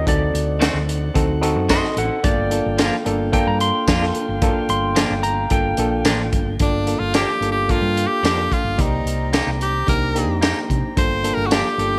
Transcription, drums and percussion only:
0.07 kick, closed hi-hat
0.35 closed hi-hat
0.62 snare, closed hi-hat, tambourine
0.89 closed hi-hat
1.15 kick, closed hi-hat
1.43 closed hi-hat
1.69 kick, snare, closed hi-hat, tambourine
1.84 snare
1.97 closed hi-hat
2.24 kick, closed hi-hat
2.51 closed hi-hat
2.78 snare, closed hi-hat, tambourine
3.06 closed hi-hat
3.33 kick, closed hi-hat
3.60 closed hi-hat
3.88 kick, snare, closed hi-hat, tambourine
4.03 snare
4.15 closed hi-hat
4.42 kick, closed hi-hat
4.69 closed hi-hat
4.96 snare, closed hi-hat, tambourine
5.23 closed hi-hat
5.50 kick, closed hi-hat
5.77 closed hi-hat
6.05 snare, closed hi-hat, tambourine
6.33 kick, closed hi-hat
6.59 kick, closed hi-hat
6.87 closed hi-hat
7.14 snare, closed hi-hat, tambourine
7.42 closed hi-hat
7.69 kick, closed hi-hat
7.97 closed hi-hat
8.25 snare, closed hi-hat, tambourine
8.52 kick, closed hi-hat
8.79 kick, closed hi-hat
9.07 closed hi-hat
9.33 snare, closed hi-hat, tambourine
9.61 closed hi-hat
9.88 kick, closed hi-hat
10.16 closed hi-hat
10.42 snare, closed hi-hat, tambourine
10.70 kick, closed hi-hat
10.97 kick, closed hi-hat
11.24 closed hi-hat
11.51 snare, closed hi-hat, tambourine
11.79 closed hi-hat

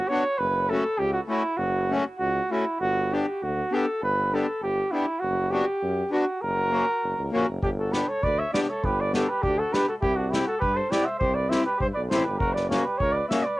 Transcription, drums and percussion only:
7.63 kick
7.93 snare
8.23 kick
8.54 snare
8.84 kick
9.14 snare
9.43 kick
9.74 snare
10.03 kick
10.33 snare
10.62 kick
10.92 snare
11.21 kick
11.52 snare
11.80 kick
12.11 snare
12.40 kick
12.56 snare
12.71 snare
13.00 kick
13.31 snare

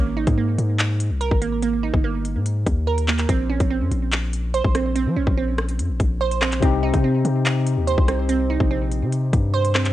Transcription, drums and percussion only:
0.27 kick, closed hi-hat
0.58 closed hi-hat
0.79 clap, closed hi-hat
1.00 closed hi-hat
1.21 closed hi-hat
1.31 kick
1.42 closed hi-hat
1.62 closed hi-hat
1.94 kick
2.25 closed hi-hat
2.46 closed hi-hat
2.67 kick, closed hi-hat
2.98 closed hi-hat
3.08 clap
3.19 clap, closed hi-hat
3.29 kick, closed hi-hat
3.60 kick, closed hi-hat
3.92 closed hi-hat
4.12 clap, closed hi-hat
4.33 closed hi-hat
4.54 closed hi-hat
4.65 kick
4.75 cross-stick, closed hi-hat
4.96 closed hi-hat
5.27 kick
5.58 cross-stick, closed hi-hat
5.69 closed hi-hat
5.79 closed hi-hat
6.00 kick, closed hi-hat
6.31 closed hi-hat
6.42 cross-stick, clap
6.52 clap, closed hi-hat
6.62 kick, closed hi-hat
6.94 kick, closed hi-hat
7.25 closed hi-hat
7.46 clap, closed hi-hat
7.67 closed hi-hat
7.88 closed hi-hat
7.98 kick
8.08 cross-stick, closed hi-hat
8.29 closed hi-hat
8.60 kick
8.92 closed hi-hat
9.12 closed hi-hat
9.33 kick, closed hi-hat
9.65 closed hi-hat
9.75 cross-stick, clap
9.85 clap, closed hi-hat

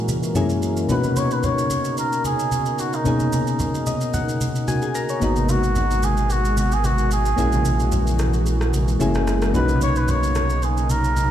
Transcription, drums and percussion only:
0.08 high conga, shaker
0.23 shaker
0.35 high conga, shaker
0.50 shaker
0.62 shaker
0.77 shaker
0.89 low conga, shaker
1.04 high conga, shaker
1.16 high conga, shaker
1.31 shaker
1.43 low conga, shaker
1.58 high conga, shaker
1.70 high conga, shaker
1.85 shaker
1.98 shaker
2.13 shaker
2.25 high conga, shaker
2.39 shaker
2.52 high conga, shaker
2.66 shaker
2.79 shaker
2.93 shaker
3.06 low conga, shaker
3.20 high conga, shaker
3.33 high conga, shaker
3.47 shaker
3.59 low conga, shaker
3.75 high conga, shaker
3.87 high conga, shaker
4.01 shaker
4.14 low conga, shaker
4.29 shaker
4.41 high conga, shaker
4.56 shaker
4.68 high conga, shaker
4.82 shaker
4.95 shaker
5.09 shaker
5.22 low conga, shaker
5.36 high conga, shaker
5.49 high conga, shaker
5.63 shaker
5.76 low conga, shaker
5.91 high conga, shaker
6.03 high conga, shaker
6.17 shaker
6.30 shaker
6.45 shaker
6.57 high conga, shaker
6.72 shaker
6.84 high conga, shaker
6.98 shaker
7.11 shaker
7.26 shaker
7.38 low conga, shaker
7.52 high conga, shaker
7.65 high conga, shaker
7.80 shaker
7.92 low conga, shaker
8.07 high conga, shaker
8.19 cross-stick, high conga, shaker
8.34 shaker
8.46 shaker
8.61 cross-stick, shaker
8.73 high conga, shaker
8.88 shaker
9.00 high conga, shaker
9.15 cross-stick, shaker
9.27 cross-stick, shaker
9.42 cross-stick, shaker
9.54 low conga, shaker
9.69 high conga, shaker
9.81 high conga, shaker
9.96 shaker
10.08 low conga, shaker
10.23 high conga, shaker
10.35 cross-stick, high conga, shaker
10.50 shaker
10.62 shaker
10.78 shaker
10.89 high conga, shaker
11.04 shaker
11.17 high conga, shaker

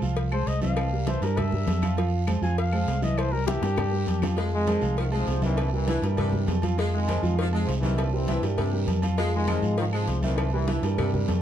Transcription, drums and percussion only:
0.02 high conga, low agogo, short guiro
0.17 cowbell, high conga, long guiro
0.32 high conga, low agogo, claves
0.47 cowbell, high conga, short guiro
0.62 high conga, low agogo, short guiro
0.77 cowbell, high conga, low agogo, long guiro, claves
0.92 high conga
1.06 cowbell, high conga, low agogo, short guiro
1.22 cowbell, high conga, low agogo, short guiro
1.37 cowbell, high conga, low conga, low agogo, long guiro, claves
1.52 high conga, low conga
1.67 cowbell, high conga, low timbale, low agogo, short guiro
1.82 cowbell, high conga, low agogo, short guiro, claves
1.97 cowbell, high conga, low agogo, long guiro
2.13 high conga
2.27 cowbell, high conga, low agogo, short guiro, claves
2.43 high conga, low agogo, short guiro
2.58 cowbell, high conga, long guiro
2.72 high conga, low agogo, claves
2.88 cowbell, high conga, low timbale, short guiro
3.03 high conga, low agogo, short guiro
3.17 cowbell, high conga, low agogo, long guiro, claves
3.33 high conga
3.47 cowbell, high bongo, high conga, low agogo, short guiro
3.62 cowbell, high bongo, high conga, low agogo, short guiro
3.76 cowbell, high bongo, high conga, low conga, low agogo, long guiro, claves
3.92 high conga
4.07 cowbell, high conga, low agogo, short guiro
4.22 cowbell, low bongo, high conga, low agogo, short guiro, claves
4.37 cowbell, low agogo, long guiro
4.52 high conga
4.67 cowbell, high conga, low agogo, short guiro
4.81 high conga, low agogo, short guiro
4.97 cowbell, high conga, long guiro
5.12 high conga, low agogo
5.27 cowbell, high conga, low timbale, short guiro
5.42 high conga, low agogo, short guiro
5.57 cowbell, high conga, low agogo, long guiro
5.72 high conga
5.87 cowbell, high conga, low agogo, short guiro
6.02 cowbell, high conga, low agogo, short guiro
6.17 cowbell, high conga, low conga, low agogo, long guiro
6.33 high conga, low conga
6.48 cowbell, high conga, low timbale, low agogo, short guiro
6.62 cowbell, high conga, low agogo, short guiro
6.78 cowbell, high conga, low agogo, long guiro
6.93 high conga
7.08 cowbell, high conga, low agogo, short guiro
7.23 high conga, low agogo, short guiro
7.39 cowbell, high conga, long guiro
7.53 high conga, low agogo
7.69 cowbell, short guiro
7.83 high conga, low agogo, short guiro
7.98 cowbell, low agogo, long guiro
8.14 high conga
8.28 cowbell, high conga, low agogo, short guiro
8.43 cowbell, high conga, low agogo, short guiro
8.58 cowbell, high conga, low conga, low agogo, long guiro
8.73 high conga
8.87 cowbell, high conga, low agogo, short guiro
9.02 cowbell, high conga, low agogo, short guiro
9.17 cowbell, high conga, low agogo, long guiro
9.33 high conga
9.47 cowbell, high conga, low agogo, short guiro, claves
9.62 high conga, low agogo, short guiro
9.77 cowbell, high conga, long guiro
9.93 high conga, low agogo, claves
10.08 cowbell, high conga, low timbale, short guiro
10.22 high conga, low agogo, short guiro
10.38 cowbell, high conga, low agogo, long guiro, claves
10.53 high conga
10.68 cowbell, high conga, low agogo, short guiro
10.83 cowbell, high conga, low agogo, short guiro
10.98 cowbell, high conga, low conga, low agogo, long guiro, claves
11.14 high conga, low conga
11.28 cowbell, high conga, low timbale, low agogo, short guiro

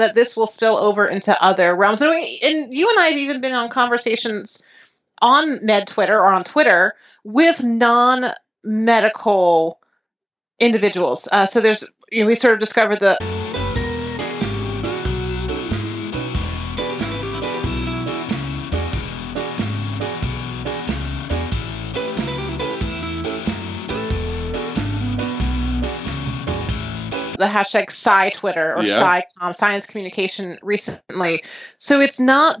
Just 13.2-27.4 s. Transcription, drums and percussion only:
13.54 closed hi-hat
13.76 kick, closed hi-hat
14.19 closed hi-hat
14.40 snare, closed hi-hat
14.84 closed hi-hat
15.05 kick, closed hi-hat
15.48 closed hi-hat
15.70 snare, closed hi-hat
16.13 closed hi-hat
16.34 kick, crash
16.78 ride
16.99 snare, ride
17.43 ride
17.64 kick, ride
18.07 ride
18.29 snare, ride
18.72 ride
18.93 kick, ride
19.36 ride
19.58 snare, ride
20.01 ride
20.22 kick, ride
20.66 ride
20.87 snare, ride
21.31 ride
21.52 kick, ride
21.95 ride
22.17 snare, ride
22.60 ride
22.81 kick, ride
23.24 ride
23.46 snare, ride
23.89 ride
24.10 kick, ride
24.54 ride
24.75 snare, ride
25.19 ride
25.40 kick, snare, ride
25.83 ride
26.06 snare
26.26 mid tom
26.47 floor tom
26.69 kick, ride
27.12 ride
27.33 ride

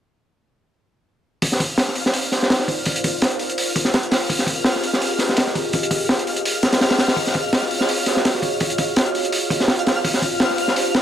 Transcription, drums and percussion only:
1.42 kick, open hi-hat
1.52 snare
1.60 kick, open hi-hat
1.78 snare, open hi-hat
1.88 snare
1.95 open hi-hat
2.06 snare
2.14 open hi-hat
2.32 snare, open hi-hat
2.43 snare
2.50 snare, open hi-hat
2.59 snare
2.68 kick, open hi-hat
2.86 kick, open hi-hat
2.96 closed hi-hat
3.04 kick, open hi-hat
3.22 snare, open hi-hat
3.31 closed hi-hat
3.39 open hi-hat
3.50 closed hi-hat
3.58 open hi-hat
3.76 kick, open hi-hat
3.85 snare
3.94 snare, open hi-hat
4.03 closed hi-hat
4.12 snare, open hi-hat
4.30 kick, open hi-hat
4.39 snare
4.47 kick, open hi-hat
4.64 snare, open hi-hat
4.76 snare
4.84 open hi-hat
4.93 snare
5.02 open hi-hat
5.19 snare, open hi-hat
5.29 snare
5.37 snare, open hi-hat
5.47 snare
5.55 kick, open hi-hat
5.73 kick, open hi-hat
5.83 closed hi-hat
5.91 kick, open hi-hat
6.09 snare, open hi-hat
6.19 closed hi-hat
6.27 open hi-hat
6.36 closed hi-hat
6.45 open hi-hat
6.63 snare, open hi-hat
6.73 snare, open hi-hat
6.81 snare, open hi-hat
6.90 snare, open hi-hat
6.98 snare, open hi-hat
7.08 snare, open hi-hat
7.16 kick, open hi-hat
7.27 snare
7.34 kick, open hi-hat
7.53 snare, open hi-hat
7.62 snare
7.71 open hi-hat
7.81 snare
7.89 open hi-hat
8.06 snare, open hi-hat
8.17 snare
8.25 snare, open hi-hat
8.35 snare
8.42 kick, open hi-hat
8.60 kick, open hi-hat
8.70 closed hi-hat
8.78 kick, open hi-hat
8.96 snare, open hi-hat
9.06 closed hi-hat
9.15 open hi-hat
9.25 closed hi-hat
9.32 open hi-hat
9.50 kick, open hi-hat
9.60 snare
9.68 snare, open hi-hat
9.79 closed hi-hat
9.87 snare, open hi-hat
10.05 kick, open hi-hat
10.14 snare
10.22 kick, open hi-hat
10.40 snare, open hi-hat
10.50 snare
10.58 open hi-hat
10.68 snare
10.76 open hi-hat
10.95 snare, open hi-hat

